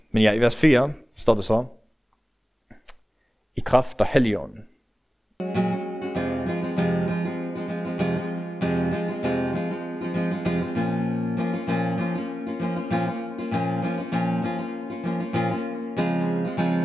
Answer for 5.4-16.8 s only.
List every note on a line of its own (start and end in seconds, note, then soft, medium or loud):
5.40 5.54 F#3 medium
5.40 5.55 G#3 medium
5.40 5.55 C#4 medium
5.40 5.55 F#4 medium
5.54 5.72 A#2 medium
5.54 5.72 F#3 medium
5.54 5.73 G#3 medium
5.54 5.72 C#4 medium
5.54 5.71 F#4 medium
5.72 6.03 G#3 soft
5.72 6.02 C#4 soft
5.72 6.00 F#4 soft
6.01 6.14 G#3 soft
6.01 6.16 C#4 soft
6.01 6.16 F#4 medium
6.15 6.46 F2 medium
6.15 6.47 C3 medium
6.15 6.45 F3 medium
6.15 6.46 G#3 medium
6.15 6.47 C4 medium
6.15 6.47 F4 medium
6.46 6.63 F3 medium
6.46 6.63 G#3 medium
6.46 6.62 C4 medium
6.46 6.61 F4 medium
6.62 6.77 F3 soft
6.62 6.77 G#3 soft
6.62 6.78 C4 medium
6.62 6.77 F4 medium
6.77 7.08 F2 medium
6.77 7.09 C3 medium
6.77 7.06 F3 medium
6.77 7.07 G#3 medium
6.77 7.08 C4 medium
6.77 7.09 F4 medium
7.07 7.25 F3 medium
7.07 7.26 G#3 medium
7.07 7.25 C4 medium
7.07 7.24 F4 medium
7.25 7.56 F3 soft
7.25 7.56 G#3 soft
7.25 7.55 C4 soft
7.25 7.54 F4 soft
7.55 7.67 F3 soft
7.55 7.68 G#3 soft
7.55 7.68 C4 soft
7.55 7.69 F4 soft
7.68 7.86 F3 medium
7.68 7.86 G#3 medium
7.68 7.84 C4 medium
7.68 7.83 F4 medium
7.85 7.98 F3 soft
7.85 7.98 G#3 soft
7.85 7.99 C4 soft
7.85 7.99 F4 soft
7.98 8.16 F2 medium
7.98 8.17 C3 medium
7.98 8.17 F3 medium
7.98 8.16 G#3 medium
7.98 8.15 C4 medium
7.98 8.14 F4 medium
8.16 8.61 F3 soft
8.16 8.61 G#3 soft
8.16 8.61 C4 medium
8.16 8.61 F4 medium
8.61 8.92 F2 medium
8.61 8.93 C3 medium
8.61 8.90 F3 medium
8.61 8.91 G#3 medium
8.61 8.92 C4 medium
8.61 8.93 F4 medium
8.91 9.09 F3 medium
8.91 9.09 G#3 medium
8.91 9.09 C4 medium
8.91 9.07 F4 medium
9.08 9.22 F3 soft
9.08 9.23 G#3 soft
9.08 9.23 C4 soft
9.08 9.23 F4 medium
9.23 9.54 F2 medium
9.23 9.54 C3 medium
9.23 9.52 F3 medium
9.23 9.54 G#3 medium
9.23 9.54 C4 medium
9.23 9.55 F4 medium
9.53 9.70 F3 medium
9.53 9.71 G#3 medium
9.53 9.70 C4 medium
9.53 9.70 F4 medium
9.71 10.03 F3 soft
9.71 10.01 G#3 soft
9.71 10.01 C4 soft
9.71 10.00 F4 medium
10.01 10.13 F3 soft
10.01 10.14 G#3 soft
10.01 10.15 C4 soft
10.01 10.15 F4 soft
10.14 10.32 F3 medium
10.14 10.32 G#3 medium
10.14 10.31 C4 medium
10.14 10.30 F4 medium
10.31 10.44 F3 soft
10.31 10.44 G#3 soft
10.31 10.45 C4 soft
10.31 10.45 F4 medium
10.45 10.62 F2 medium
10.45 10.62 C3 medium
10.45 10.62 F3 medium
10.45 10.61 G#3 medium
10.45 10.61 C4 medium
10.45 10.60 F4 medium
10.61 10.74 F3 soft
10.61 10.76 G#3 soft
10.61 10.76 C4 medium
10.61 10.76 F4 medium
10.75 11.37 A#2 medium
10.75 11.36 F3 medium
10.75 11.37 A#3 medium
10.75 11.39 C#4 medium
10.75 11.39 F4 medium
11.37 11.54 F3 medium
11.37 11.55 A#3 medium
11.37 11.53 C#4 medium
11.37 11.52 F4 medium
11.53 11.67 A#3 soft
11.53 11.68 C#4 medium
11.53 11.68 F4 medium
11.67 11.98 A#2 medium
11.67 11.96 F3 medium
11.67 11.97 A#3 medium
11.67 11.98 C#4 medium
11.67 12.00 F4 medium
11.98 12.15 F3 medium
11.98 12.16 A#3 medium
11.98 12.16 C#4 medium
11.98 12.14 F4 medium
12.15 12.48 A#3 soft
12.15 12.47 C#4 soft
12.15 12.45 F4 medium
12.47 12.60 A#3 soft
12.47 12.60 C#4 soft
12.47 12.60 F4 soft
12.60 12.77 F3 medium
12.60 12.78 A#3 medium
12.60 12.77 C#4 medium
12.60 12.75 F4 medium
12.76 12.91 A#3 soft
12.76 12.91 C#4 soft
12.76 12.91 F4 medium
12.90 13.07 A#2 medium
12.90 13.08 F3 medium
12.90 13.08 A#3 medium
12.90 13.08 C#4 medium
12.90 13.06 F4 loud
13.07 13.40 A#3 soft
13.07 13.38 C#4 soft
13.07 13.37 F4 medium
13.38 13.52 A#3 soft
13.38 13.52 C#4 soft
13.38 13.52 F4 medium
13.51 13.82 A#2 medium
13.51 13.81 F3 medium
13.51 13.82 A#3 medium
13.51 13.83 C#4 medium
13.51 13.84 F4 loud
13.82 13.99 F3 medium
13.82 13.99 A#3 medium
13.82 13.99 C#4 medium
13.82 13.96 F4 medium
13.98 14.11 A#3 soft
13.98 14.12 C#4 soft
13.98 14.12 F4 medium
14.12 14.43 A#2 medium
14.12 14.41 F3 medium
14.12 14.42 A#3 medium
14.12 14.43 C#4 medium
14.12 14.44 F4 medium
14.42 14.60 F3 medium
14.42 14.60 A#3 medium
14.42 14.59 C#4 medium
14.42 14.57 F4 medium
14.59 14.91 A#3 soft
14.59 14.90 C#4 soft
14.59 14.89 F4 medium
14.90 15.04 A#3 soft
14.90 15.05 C#4 soft
14.90 15.04 F4 soft
15.04 15.21 F3 medium
15.04 15.21 A#3 medium
15.04 15.20 C#4 medium
15.04 15.19 F4 medium
15.20 15.33 A#3 soft
15.20 15.34 C#4 soft
15.20 15.34 F4 medium
15.33 15.51 A#2 medium
15.33 15.52 F3 medium
15.33 15.52 A#3 loud
15.33 15.51 C#4 medium
15.33 15.50 F4 medium
15.51 15.97 A#3 soft
15.51 15.97 C#4 medium
15.51 15.96 F4 medium
15.97 16.44 C#3 medium
15.97 16.44 F3 medium
15.97 16.45 G#3 medium
15.97 16.45 C4 medium
15.97 16.44 F4 loud
16.45 16.57 G#3 soft
16.45 16.58 C4 medium
16.45 16.58 F4 medium
16.57 16.85 C#3 medium
16.57 16.85 F3 medium
16.57 16.85 G#3 medium
16.57 16.85 C4 loud
16.57 16.85 F4 loud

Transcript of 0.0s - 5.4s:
Men ja, i vers 4 står det så, i kraft af helligånden,